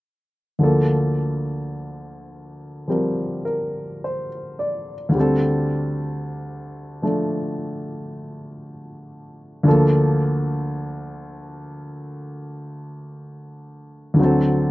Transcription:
grand piano
0.59 D2 D3 F3
0.63 A#3 A4
2.88 F3 G3 C4 A#4
3.45 A#4
4.04 C5
4.59 D5
5.09 D2 D3
5.15 G3 C4
5.20 A4
7.02 F3 A3 D4 A4
9.63 D2 D3 F3
9.68 A#3 A4
14.14 D2 D3
14.19 F#3 C4
14.24 A4

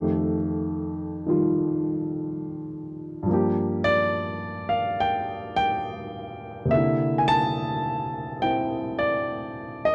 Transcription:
grand piano
Already playing: F2 D#3 A3 G4 F5
1.27 D#3 G3 F4
3.23 G2 F3
3.30 A#3 G4
3.84 D5
4.69 F5
5.00 G5
5.56 G5
6.65 C3 A#3
6.71 D3 E5
6.77 E4
7.18 G#5
7.28 A5
8.40 C4 E4 G5
8.99 D5
9.85 D#5

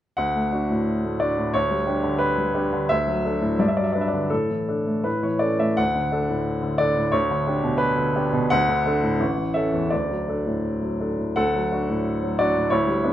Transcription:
grand piano
0.17 D2 F#5
0.35 A3
0.53 D4 F#4
0.70 A2
1.04 A3
1.20 D4 F#4 D5
1.38 A2
1.54 D2 C#5
1.71 G3
1.87 D4 G4
2.03 D3
2.19 B4
2.37 G3
2.54 D4 G4
2.72 D3
2.89 D2 E5
3.08 F#3
3.25 D4 A4
3.42 A2
3.59 G2 D5
3.68 E5
3.77 F#3 D5
3.83 E5
3.93 D4 B4 D5
4.01 E5
4.08 D5
4.13 D3
4.30 A2 A4
4.50 E3
4.68 D4 A4
4.86 A3
5.04 A2 B4
5.23 E3 C#5
5.39 C#4 A4 D5
5.59 A3 E5
5.77 D2 F#5
5.95 D3
6.12 D4 A4
6.29 A2
6.62 D3
6.78 D4 A4 D5
6.97 A2
7.12 D2 C#5
7.31 D3
7.47 D4 G4
7.63 B2
7.78 B4
7.97 D3
8.16 D4 G4
8.33 B2
8.50 D2 F#5
8.69 D3
8.86 D4 A4
9.03 A2
9.20 A1
9.37 E3
9.54 C#4 A4 E5
9.73 E2
9.90 D2 D5
10.09 F#3
10.28 D4 A4
10.46 A2
10.82 F#3
11.00 D4 A4
11.18 A2
11.36 D2 A4 F#5
11.54 F#3
11.72 D4 F#4
11.90 A2
12.23 F#3
12.39 D4 F#4 D5
12.56 A2
12.70 D2 E4 C#5
12.87 G3
13.04 B3 D4

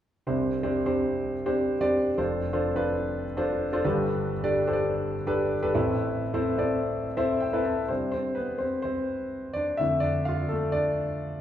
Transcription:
grand piano
0.27 C2 C3 C4 D4 G4 C5
0.63 C4 D4 G4 C5
0.86 C4 D4 G4 C5
1.46 C4 D4 G4 C5
1.81 C4 D4 G4 D5
2.18 F1 F2 D4 F4 A4 C5
2.53 D4 F4 A4 C5
2.76 D4 F4 A4 B4
3.37 D4 F4 A4 C5
3.73 D4 F4 A4 C5
3.84 G1 G2 D4 G4 A4 B4
4.44 D4 G4 A4 D5
4.67 D4 G4 A4 C5
4.73 D5
5.27 D4 G4 A4 B4
5.62 D4 G4 A4 B4
5.74 A1 A2 C4 E4 A4 B4
6.34 C4 E4 A4 C5
6.58 C4 E4 A4 D5
7.17 C4 E4 A4 C5 E5
7.40 G5
7.53 C4 E4 A4 B4
7.65 A5
7.88 C3 G3 C4 D4 C5
8.12 C4 C5
8.35 B3 B4
8.58 C4 C5
8.82 C4 C5
9.53 D4 D5
9.77 F2 D3 A3 E4 E5
10.00 D4 D5
10.25 F4 F5
10.49 A3 A4
10.72 D4 D5

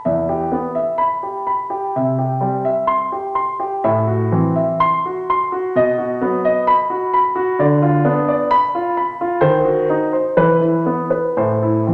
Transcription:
grand piano
0.05 E2 E5
0.29 G4
0.52 B3
0.75 E5
0.98 B5
1.23 G4
1.47 B5
1.70 G4
1.96 C3 E5
2.19 G4
2.40 G3 C4
2.65 E5
2.87 C6
3.12 G4
3.35 C6
3.60 G4
3.84 A2 E5
4.07 F#4
4.32 E3 C4
4.56 E5
4.80 C6
5.06 F#4
5.30 C6
5.52 F#4
5.75 B2 D#5
5.98 F#4
6.21 F#3 B3
6.45 D#5
6.67 B5
6.90 F#4
7.14 B5
7.36 F#4
7.59 D3 D5
7.82 F4
8.04 B3 D4
8.29 D5
8.51 B5
8.75 F4
8.97 B5
9.21 F4
9.41 D#3 C5
9.65 F#4
9.90 D#4
10.13 C5
10.37 E3 B4
10.61 E4
10.86 B3
11.10 B4
11.37 A2 C5
11.63 E4
11.87 E3 C4

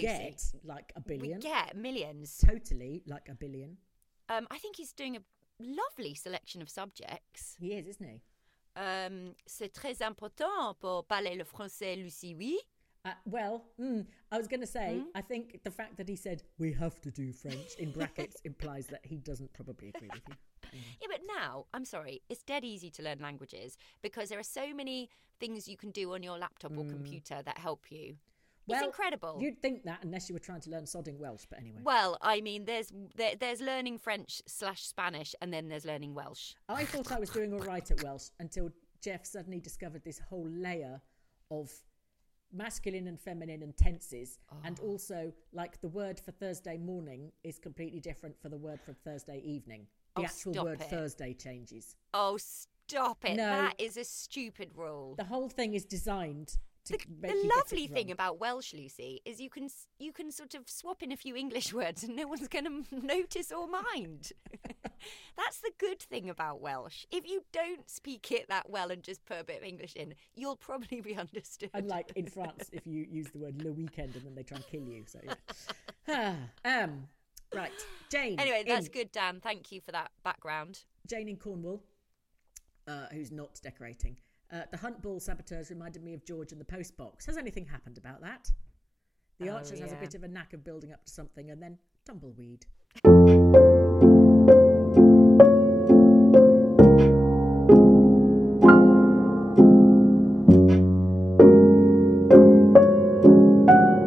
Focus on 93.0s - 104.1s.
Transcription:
felt piano
93.05 F2 A4
93.54 C5
94.01 A3 C4 F4
94.48 C5
94.96 A3 C4 F4
95.40 C#5
95.89 A3 C4 F4
96.34 C5
96.79 C#2 A#4
97.69 G#3 C4 F4 G#4
98.62 G#3 C4 F4 G#5 C6
98.68 F6
99.58 G#3 C4 F4
100.48 F#2
101.39 G#3 C#4 F#4 A#4
102.31 G#3 C#4 F#4 C5
102.75 C#5
103.24 G#3 C#4 F#4
103.68 F#5

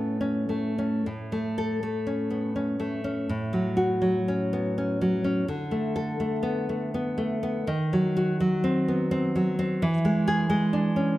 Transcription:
nylon-string guitar
Already playing: A2 A3 B3 C#4
0.21 C#4
0.49 A3
0.78 C#4
1.06 A2
1.32 A3
1.58 A4
1.83 A3
2.07 C#4
2.30 B3
2.56 C#4
2.80 A3
3.04 C#4
3.29 A2
3.53 F#3
3.77 F#4
4.02 F#3
4.28 C#4
4.53 B3
4.78 C#4
5.01 F#3
5.24 C#4
5.48 D3
5.71 A3
5.96 A4
6.20 A3
6.43 B3
6.69 A3
6.94 B3
7.18 A3
7.43 B3
7.67 D#3
7.93 F#3
8.17 F#4
8.40 F#3
8.64 C4
8.88 B3
9.11 C4
9.36 F#3
9.59 C4
9.82 E3
10.05 G#3
10.28 G#4
10.50 G#3
10.73 D4
10.96 C#4

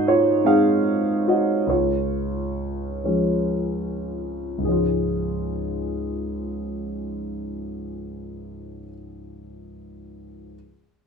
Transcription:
grand piano
Already playing: G#2 D#4 F#4 C5 D#5
0.07 F4 C#5
0.44 G#3 C4 D#4 G#4 F5
1.28 F#4 D#5
1.67 C#2 F4 C#5
3.04 F3 G#3 C#4
4.58 C#2 G#2
4.63 F3 G#3 G#4
4.69 C#4 F4

